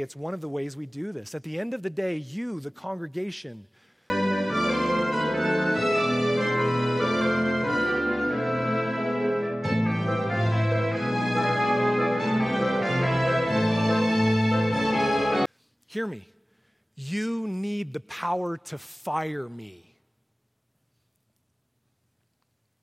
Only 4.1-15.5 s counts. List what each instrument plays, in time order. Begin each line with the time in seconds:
Already playing: double bass section G1, cello section G2, viola section G3 D4, french horn section G3 D4, oboe B4, violin section B4 B5
4.11 flute G6
4.30 bassoon G3, clarinet D5, flute G6
4.50 cello section D2, double bass section D2, french horn section F3 B3, viola section F3 F4, bassoon A3, clarinet B4, oboe D5, violin section D5 D6, flute F6
4.70 oboe C5, violin section C5 C6
5.12 double bass section D#2, cello section D#2, french horn section F#3 C4, viola section F#3 D#4, bassoon A3, oboe B4, violin section B4 B5, clarinet C5, flute F#6
5.33 oboe A4, violin section A4 A5
5.75 double bass section E1, cello section E2, timpani E2, bassoon G#3, french horn section G#3 B3, viola section G#3 B3, clarinet B4, violin section E5 E6, oboe E5, flute E6
5.96 oboe D5, violin section D5 D6
6.37 double bass section E1, cello section E2, french horn section G#3 D4, bassoon G#3, viola section E4, oboe C5, violin section C5 C6, clarinet D5, flute E6
6.58 oboe B4, violin section B4 B5
7.00 double bass section F1, cello section F2, bassoon A3, viola section A3 C4, french horn section A3 F4, clarinet C5, oboe D5, violin section D5 D6, flute F6
7.22 oboe C5, violin section C5 C6
7.63 cello section D2, double bass section D2, bassoon B3, viola section B3 D4, french horn section B3 F4, oboe B4, violin section B4 B5, clarinet D5, flute F6
7.86 oboe G4, violin section G4 G5
8.09 oboe F4, violin section F4 F5
8.30 double bass section E1, cello section E2, bassoon A3, viola section A3 C4, french horn section C4 A4, oboe E4, violin section E4 E5, clarinet C5, flute E6
8.97 double bass section E1, cello section E2, bassoon G#3, viola section G#3 B3, french horn section B3 G#4, clarinet B4, flute E6
9.19 clarinet C5
9.41 clarinet D5
9.63 double bass section A1, cello section A2, timpani A2, french horn section A3, violin section C4 A5, oboe A4, trumpet A4
9.74 violin section A3 E4
9.84 french horn section G3, violin section C4 G5, trumpet G4, oboe G4
9.97 violin section A3 E4
10.07 bassoon E3, violin section C4, clarinet C5, flute E6
10.19 violin section A3 E4
10.29 double bass section A1, cello section A2, french horn section F3, violin section C4 F5, trumpet F4, oboe F4, viola section C5
10.40 violin section A3 E4
10.50 french horn section E3, violin section C4 E5, trumpet E4, oboe E4
10.59 violin section A3 E4
10.70 bassoon E3, violin section C4, clarinet C5, flute E6
10.82 violin section A3 E4
10.92 double bass section B1, cello section B2, french horn section G#3, violin section B3 E4 G#5, oboe G#4, trumpet G#4, viola section B4
11.03 violin section D4 G#4
11.14 violin section B3 E4, viola section G#4
11.25 violin section D4 G#4
11.35 bassoon E3, violin section B3 E4, viola section B4, clarinet D5, flute E6
11.46 violin section D4 G#4
11.55 double bass section B1, cello section B2, violin section B3 E4, viola section D5
11.66 violin section D4 G#4
11.77 violin section B3 E4, viola section C5
11.88 violin section D4 G#4
11.98 bassoon E3, violin section B3 E4, viola section B4, clarinet D5, flute E6
12.08 violin section D4 G#4
12.19 double bass section C2, cello section C3, violin section A3 E4 A5, french horn section A3, oboe A4, trumpet A4
12.28 violin section C4 A4
12.40 french horn section G3, violin section A3 E4 G5, trumpet G4, oboe G4
12.52 violin section C4 A4
12.60 bassoon E3, violin section A3 E4, clarinet C5, flute E6
12.71 violin section C4 A4
12.81 double bass section C2, cello section C3, french horn section F3, violin section A3 E4 F5, oboe F4, trumpet F4, viola section A4
12.94 violin section C4 A4
13.03 french horn section E3, violin section A3 E4 E5, oboe E4, trumpet E4
13.15 violin section C4 A4
13.25 bassoon E3, violin section A3 E4, clarinet C5, flute E6
13.36 violin section C4 A4
13.45 double bass section A1, cello section A2, violin section A3 E4 A5, french horn section A3, oboe A4, trumpet A4, viola section C5
13.49 timpani A2
13.55 violin section C4 A4
13.66 violin section A3 E4, viola section D5
13.77 violin section C4 A4
13.87 bassoon E3, violin section A3 E4, clarinet C5, viola section C5, flute E6
13.98 violin section C4 A4
14.10 double bass section A1, cello section A2, violin section A3 E4, viola section A4
14.19 violin section C4 A4
14.30 violin section A3 E4
14.39 violin section C4 A4
14.50 bassoon E3, violin section A3 E4, clarinet C5, flute E6
14.61 violin section C4 A4
14.70 double bass section C#2, cello section C#3, bassoon E3, french horn section A3, violin section C#4 E4 A5, oboe A4, trumpet A4, clarinet C#5, flute E6
14.92 double bass section C#2, cello section C#3, french horn section G#3, violin section C#4 E4 G#5, oboe G#4, trumpet G#4
15.11 double bass section C#2, cello section C#3, violin section C#4 E4
15.31 double bass section C#2, cello section C#3, french horn section F#3, violin section C#4 E4 F#5, oboe F#4, trumpet F#4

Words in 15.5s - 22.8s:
hear me, you need the power to fire me.